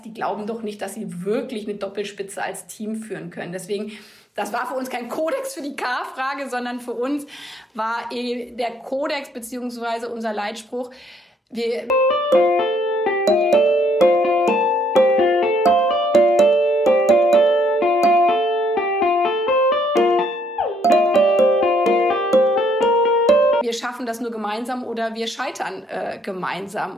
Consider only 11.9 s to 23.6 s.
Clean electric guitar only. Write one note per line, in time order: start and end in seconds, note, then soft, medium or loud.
11.90 12.10 C5 medium
12.10 12.34 D5 medium
12.35 12.59 F4 loud
12.59 13.04 A4 medium
13.06 13.30 G4 medium
13.30 13.54 F4 medium
13.54 13.99 A4 medium
14.01 14.23 F4 medium
14.25 14.49 F4 medium
14.48 14.93 A5 medium
14.95 15.20 G4 medium
15.19 15.43 F4 medium
15.43 15.67 A4 medium
15.67 15.90 C5 medium
15.91 16.15 D5 medium
16.14 16.39 F4 loud
16.39 16.84 A4 medium
16.87 17.10 G4 medium
17.10 17.34 F4 medium
17.34 17.79 A4 medium
17.82 18.04 F4 medium
18.05 18.29 F4 loud
18.29 18.74 A4 medium
18.77 19.01 G4 medium
19.02 19.25 F4 medium
19.25 19.48 A4 medium
19.48 19.72 C5 medium
19.72 19.96 D5 medium
19.96 20.20 F4 loud
20.19 20.67 A5 medium
20.67 20.91 G4 medium
20.91 21.15 F4 medium
21.14 21.59 G4 medium
21.62 21.85 F4 medium
21.86 22.10 F4 medium
22.10 22.55 G4 medium
22.57 22.81 A4 medium
22.81 23.04 A#4 medium
23.05 23.29 A#4 medium
23.29 23.52 C5 medium
23.53 23.61 A#4 medium